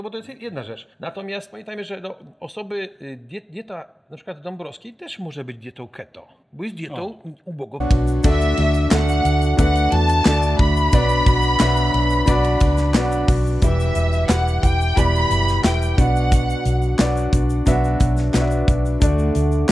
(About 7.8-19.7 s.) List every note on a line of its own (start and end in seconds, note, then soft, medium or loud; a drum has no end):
7.80 7.90 B2 medium
7.80 7.90 F#3 loud
7.80 7.91 B3 loud
7.80 8.23 D4 medium
7.80 8.24 F#4 medium
7.80 8.27 B4 medium
7.80 8.10 C#5 medium
7.80 8.25 D5 medium
7.80 8.26 E5 medium
7.80 7.92 F#5 medium
7.90 8.18 B1 loud
7.90 8.24 B3 medium
7.90 8.23 D4 medium
7.90 8.24 F#4 medium
7.90 kick medium
7.90 ride medium
8.07 shaker soft
8.23 8.52 D2 loud
8.23 8.58 D3 medium
8.23 9.21 D3 medium
8.23 8.57 A3 medium
8.23 8.76 D4 medium
8.23 8.57 D4 medium
8.23 8.77 F#4 medium
8.23 8.56 F#4 loud
8.23 8.77 A4 medium
8.23 8.77 D5 loud
8.23 8.88 E5 loud
8.23 kick loud
8.23 ride medium
8.23 shaker medium
8.41 shaker soft
8.57 8.86 D2 medium
8.57 8.90 A3 medium
8.57 8.91 D4 medium
8.57 8.91 F#4 medium
8.57 ride medium
8.74 shaker soft
8.91 9.19 D2 loud
8.91 9.57 D3 medium
8.91 9.57 A3 medium
8.91 9.44 D4 medium
8.91 9.59 D4 loud
8.91 9.44 F#4 medium
8.91 9.59 F#4 loud
8.91 9.44 A4 medium
8.91 9.44 E5 medium
8.91 9.55 F#5 medium
8.91 snare loud
8.91 clap loud
8.91 ride medium
8.91 shaker medium
9.09 shaker medium
9.25 9.53 D2 medium
9.25 ride medium
9.25 shaker medium
9.42 shaker soft
9.57 9.86 D2 medium
9.57 9.92 D3 medium
9.57 9.92 A3 medium
9.57 10.11 D4 medium
9.57 9.91 D4 medium
9.57 10.11 F#4 medium
9.57 9.90 F#4 medium
9.57 10.11 A4 medium
9.57 10.12 B4 medium
9.57 9.91 F#5 loud
9.57 kick medium
9.57 ride medium
9.57 shaker medium
9.75 ride soft
9.75 shaker soft
9.91 10.20 E2 loud
9.91 10.25 A3 medium
9.91 10.25 D4 medium
9.91 10.26 F#4 medium
9.91 10.60 A5 loud
9.91 ride medium
10.09 ride soft
10.09 shaker medium
10.25 10.54 D2 loud
10.25 10.59 D3 medium
10.25 10.60 A3 medium
10.25 10.78 D4 medium
10.25 10.59 D4 loud
10.25 10.78 F#4 medium
10.25 10.58 F#4 medium
10.25 10.78 A4 medium
10.25 10.79 D5 medium
10.25 snare loud
10.25 clap medium
10.25 ride medium
10.25 shaker medium
10.42 shaker medium
10.59 10.87 D2 medium
10.59 10.93 A3 medium
10.59 10.93 D4 medium
10.59 10.93 F#4 medium
10.59 13.25 B5 loud
10.59 kick loud
10.59 ride medium
10.76 shaker soft
10.92 11.21 B1 loud
10.92 11.90 B2 medium
10.92 11.27 B2 medium
10.92 11.27 F#3 medium
10.92 11.27 B3 loud
10.92 11.45 D4 medium
10.92 11.26 D4 medium
10.92 11.45 F#4 medium
10.92 11.25 F#4 loud
10.92 11.46 B4 medium
10.92 11.46 D5 loud
10.92 kick loud
10.92 ride medium
10.92 shaker medium
11.09 shaker soft
11.26 11.54 B1 loud
11.26 11.59 B3 medium
11.26 11.59 D4 medium
11.26 11.60 F#4 medium
11.26 kick loud
11.26 ride medium
11.26 shaker soft
11.42 shaker soft
11.59 11.88 B1 medium
11.59 12.27 B2 medium
11.59 12.26 F#3 medium
11.59 12.28 B3 loud
11.59 12.13 D4 medium
11.59 12.27 D4 loud
11.59 12.13 F#4 medium
11.59 12.28 F#4 loud
11.59 12.13 B4 medium
11.59 12.13 E5 loud
11.59 snare loud
11.59 clap loud
11.59 ride medium
11.59 shaker medium
11.76 shaker medium
11.94 12.22 B1 medium
11.94 ride medium
12.10 shaker soft
12.26 12.55 B1 loud
12.26 12.61 F#3 medium
12.26 12.62 B3 medium
12.26 12.80 D4 loud
12.26 12.61 D4 medium
12.26 12.80 F#4 medium
12.26 12.60 F#4 medium
12.26 12.80 B4 medium
12.26 12.80 D5 loud
12.26 kick medium
12.26 ride medium
12.26 shaker medium
12.44 ride soft
12.44 shaker soft
12.60 12.95 C#2 medium
12.60 12.95 B3 soft
12.60 12.95 D4 medium
12.60 12.95 F#4 medium
12.60 kick medium
12.60 ride medium
12.60 shaker medium
12.77 snare soft
12.77 shaker medium
12.94 13.23 B1 medium
12.94 13.29 B2 medium
12.94 13.29 F#3 medium
12.94 13.29 B3 medium
12.94 13.47 D4 medium
12.94 13.28 D4 loud
12.94 13.47 F#4 medium
12.94 13.27 F#4 medium
12.94 13.48 B4 medium
12.94 13.48 D5 medium
12.94 snare loud
12.94 clap medium
12.94 ride medium
12.94 shaker medium
13.12 shaker medium
13.28 13.56 B1 loud
13.28 13.63 B3 medium
13.28 13.63 D4 medium
13.28 13.62 F#4 medium
13.28 kick loud
13.28 open hi-hat medium
13.28 ride medium
13.28 shaker soft
13.47 shaker soft
13.62 13.90 E1 loud
13.62 14.30 E2 medium
13.62 14.30 B2 medium
13.62 14.60 E3 medium
13.62 14.28 E3 medium
13.62 14.28 G3 medium
13.62 14.15 E4 medium
13.62 14.29 E4 loud
13.62 14.15 G4 medium
13.62 14.30 G4 medium
13.62 14.15 B4 medium
13.62 14.26 E5 medium
13.62 14.16 E5 medium
13.62 kick medium
13.62 closed hi-hat loud
13.62 shaker medium
13.80 shaker soft
13.95 14.23 E1 medium
13.95 closed hi-hat medium
13.95 shaker soft
14.13 shaker soft
14.29 14.57 E1 medium
14.29 14.63 E3 medium
14.29 14.63 G3 medium
14.29 14.82 E4 medium
14.29 14.62 E4 medium
14.29 14.82 G4 medium
14.29 14.61 G4 medium
14.29 14.82 B4 medium
14.29 14.64 F#5 medium
14.29 14.83 F#5 medium
14.29 snare loud
14.29 clap medium
14.29 closed hi-hat medium
14.29 shaker medium
14.48 shaker medium
14.63 14.91 E1 medium
14.63 14.96 E3 soft
14.63 14.96 G3 soft
14.63 14.96 E4 medium
14.63 14.96 G4 medium
14.63 14.97 G5 medium
14.63 kick medium
14.63 closed hi-hat medium
14.63 shaker soft
14.81 shaker soft
14.96 15.25 E1 medium
14.96 15.64 E2 loud
14.96 15.64 B2 medium
14.96 15.62 E3 medium
14.96 15.63 G3 medium
14.96 15.49 E4 medium
14.96 15.64 E4 medium
14.96 15.49 G4 medium
14.96 15.64 G4 loud
14.96 15.50 B4 medium
14.96 15.50 D5 medium
14.96 15.64 B5 loud
14.96 kick medium
14.96 closed hi-hat medium
14.96 shaker medium
15.15 shaker soft
15.30 15.58 F#1 medium
15.30 closed hi-hat medium
15.30 shaker soft
15.48 snare soft
15.48 shaker soft
15.63 15.92 E1 medium
15.63 15.98 E3 medium
15.63 15.98 G3 medium
15.63 15.98 E4 medium
15.63 15.98 G4 medium
15.63 15.97 G4 medium
15.63 15.97 B4 medium
15.63 15.99 E5 medium
15.63 15.96 G5 medium
15.63 snare loud
15.63 clap medium
15.63 closed hi-hat medium
15.63 shaker medium
15.82 shaker medium
15.97 16.53 B1 medium
15.97 16.95 B2 medium
15.97 17.00 B2 medium
15.97 16.98 F#3 medium
15.97 16.98 B3 medium
15.97 16.79 D4 medium
15.97 17.00 D4 medium
15.97 17.00 F#4 medium
15.97 16.79 F#4 medium
15.97 16.79 B4 medium
15.97 16.80 D5 medium
15.97 16.99 F#5 medium
15.97 kick medium
15.97 closed hi-hat medium
16.16 shaker soft
16.32 kick medium
16.32 closed hi-hat medium
16.32 shaker medium
16.50 shaker soft
16.65 16.93 B1 medium
16.65 closed hi-hat medium
16.65 shaker soft
16.82 shaker soft
16.98 17.27 B1 medium
16.98 17.33 F#3 medium
16.98 17.33 B3 medium
16.98 17.51 D4 medium
16.98 17.32 D4 medium
16.98 17.52 F#4 medium
16.98 17.32 F#4 medium
16.98 17.52 B4 medium
16.98 17.52 D5 medium
16.98 snare loud
16.98 clap medium
16.98 closed hi-hat medium
16.98 shaker medium
17.17 shaker medium
17.33 17.60 B1 medium
17.33 17.66 B3 soft
17.33 17.66 D4 medium
17.33 17.67 F#4 medium
17.33 kick medium
17.33 closed hi-hat medium
17.33 shaker medium
17.50 shaker soft
17.66 17.94 B1 loud
17.66 18.34 B2 medium
17.66 18.33 F#3 medium
17.66 18.33 B3 loud
17.66 18.19 D4 loud
17.66 18.35 D4 medium
17.66 18.19 F#4 medium
17.66 18.35 F#4 loud
17.66 18.19 B4 medium
17.66 18.20 E5 loud
17.66 kick medium
17.66 closed hi-hat medium
17.66 shaker medium
17.84 shaker soft
18.00 18.28 B1 medium
18.00 kick medium
18.00 closed hi-hat medium
18.00 shaker soft
18.17 snare soft
18.17 shaker soft
18.33 18.62 B1 medium
18.33 18.68 F#3 medium
18.33 18.68 B3 medium
18.33 18.86 D4 medium
18.33 18.67 D4 medium
18.33 18.86 F#4 medium
18.33 18.66 F#4 medium
18.33 18.87 B4 medium
18.33 18.41 D5 medium
18.33 snare loud
18.33 clap medium
18.33 closed hi-hat medium
18.33 shaker medium
18.41 18.90 E5 medium
18.51 shaker medium
18.68 18.95 B1 medium
18.68 19.01 B3 soft
18.68 19.01 D4 medium
18.68 19.01 F#4 medium
18.68 kick medium
18.68 closed hi-hat medium
18.85 shaker soft
19.00 19.29 D2 loud
19.00 19.68 D3 medium
19.00 19.71 D3 medium
19.00 19.68 A3 medium
19.00 19.53 D4 medium
19.00 19.69 D4 loud
19.00 19.54 F#4 medium
19.00 19.69 F#4 loud
19.00 19.54 A4 medium
19.00 19.54 D5 medium
19.00 kick loud
19.00 closed hi-hat loud
19.00 shaker medium
19.19 shaker soft
19.35 19.63 D2 loud
19.35 closed hi-hat medium
19.35 shaker soft
19.52 shaker soft
19.68 19.71 D4 medium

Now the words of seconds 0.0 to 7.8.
bo to jest jedna rzecz. Natomiast pamiętajmy, że no, osoby, y, diet, dieta na przykład Dąbrowskiej też może być dietą keto, bo jest dietą ubogo